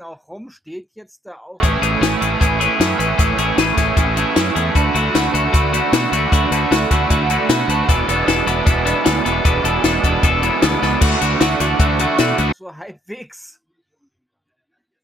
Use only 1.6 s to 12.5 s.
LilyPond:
<<
  \new Staff \with { instrumentName = "Harmonium" } { \time 4/4 \key d \lydian \tempo 4 = 154 r1 | r1 | r1 | r1 |
r1 | r1 | <e' d'' fis''>1 | }
  \new Staff \with { instrumentName = "Clean electric guitar" } { \time 4/4 \key d \lydian <e a cis' gis'>8 <e a cis' gis'>8 <e a cis' gis'>8 <e a cis' gis'>8 <e a cis' gis'>8 <e a cis' gis'>8 <e a cis' gis'>8 <e a cis' gis'>8 | <e a cis' gis'>8 <e a cis' gis'>8 <e a cis' gis'>8 <e a cis' gis'>8 <e a cis' gis'>8 <e a cis' gis'>8 <e a cis' gis'>8 <e a cis' gis'>8 | <e a e' fis'>8 <e a e' fis'>8 <e a e' fis'>8 <e a e' fis'>8 <e a e' fis'>8 <e a e' fis'>8 <e a e' fis'>8 <e a e' fis'>8 | <e a e' fis'>8 <e a e' fis'>8 <e a e' fis'>8 <e a e' fis'>8 <e a e' fis'>8 <e a e' fis'>8 <e a e' fis'>8 <e a e' fis'>8 |
<e b d' a'>8 <e b d' a'>8 <e b d' a'>8 <e b d' a'>8 <e b d' a'>8 <e b d' a'>8 <e b d' a'>8 <e b d' a'>8 | <e b d' a'>8 <e b d' a'>8 <e b d' a'>8 <e b d' a'>8 <e b d' a'>8 <e b d' a'>8 <e b d' a'>8 <e b d' a'>8 | <e a d' fis'>8 <e a d' fis'>8 <e a d' fis'>8 <e a d' fis'>8 <e a d' fis'>8 <e a d' fis'>8 <e a d' fis'>8 <e a d' fis'>8 | }
  \new Staff \with { instrumentName = "Overdriven electric guitar" } { \time 4/4 \key d \lydian <a, e a cis' e'>8 <a, e a cis' e'>8 <a, e a cis' e'>8 <a, e a cis' e'>8 <a, e a cis' e'>8 <a, e a cis' e'>8 <a, e a cis' e'>8 <a, e a cis' e'>8 | <a, e a cis' e'>8 <a, e a cis' e'>8 <a, e a cis' e'>8 <a, e a cis' e'>8 <a, e a cis' e'>8 <a, e a cis' e'>8 <a, e a cis' e'>8 <a, e a cis' e'>8 | <d a d' fis'>8 <d a d' fis'>8 <d a d' fis'>8 <d a d' fis'>8 <d a d' fis'>8 <d a d' fis'>8 <d a d' fis'>8 <d a d' fis'>8 | <d a d' fis'>8 <d a d' fis'>8 <d a d' fis'>8 <d a d' fis'>8 <d a d' fis'>8 <d a d' fis'>8 <d a d' fis'>8 <d a d' fis'>8 |
<e, b, e gis d' e'>8 <e, b, e gis d' e'>8 <e, b, e gis d' e'>8 <e, b, e gis d' e'>8 <e, b, e gis d' e'>8 <e, b, e gis d' e'>8 <e, b, e gis d' e'>8 <e, b, e gis d' e'>8 | <e, b, e gis d' e'>8 <e, b, e gis d' e'>8 <e, b, e gis d' e'>8 <e, b, e gis d' e'>8 <e, b, e gis d' e'>8 <e, b, e gis d' e'>8 <e, b, e gis d' e'>8 <e, b, e gis d' e'>8 | <d a d' fis'>8 <d a d' fis'>8 <d a d' fis'>8 <d a d' fis'>8 <d a d' fis'>8 <d a d' fis'>8 <d a d' fis'>8 <d a d' fis'>8 | }
  \new Staff \with { instrumentName = "Fingered electric bass" } { \clef bass \time 4/4 \key d \lydian a,,8 a,,8 a,,8 a,,8 a,,4 fis,8 a,,8 | a,,8 a,,8 a,,8 a,,8 a,,4 fis,8 e,8 | d,8 d,8 d,8 d,8 d,4 b,8 d,8 | d,8 d,8 d,8 d,8 d,4 b,8 d,8 |
e,,8 e,,8 e,,8 e,,8 e,,4 d,8 e,,8 | e,,8 e,,8 e,,8 e,,8 e,,4 d,8 cis,8 | d,8 d,8 d,8 d,8 d,4 b,8 d,8 | }
  \new DrumStaff \with { instrumentName = "Drums" } \drummode { \time 4/4 <hh bd>8 hh8 <hh sn>8 hh8 <hh bd>8 hh8 <hh sn>8 hh8 | <hh bd>8 hh8 <hh sn>8 <hh bd sn>8 <hh bd>8 hh8 <hh sn>8 hh8 | <hh bd>8 hh8 <hh sn>8 hh8 <hh bd>8 hh8 <hh sn>8 hh8 | <hh bd>8 hh8 <hh sn>8 <hh bd>8 <hh bd>8 hh8 <hh sn>8 hh8 |
<hh bd>8 hh8 <hh sn>8 hh8 <hh bd>8 hh8 <hh sn>8 hh8 | <hh bd>8 hh8 <hh sn>8 <hh bd>8 <hh bd>8 hh8 <hh sn>8 sn8 | <cymc bd>8 hh8 <hh sn>8 <hh sn>8 <hh bd>8 hh8 <hh sn>8 hh8 | }
>>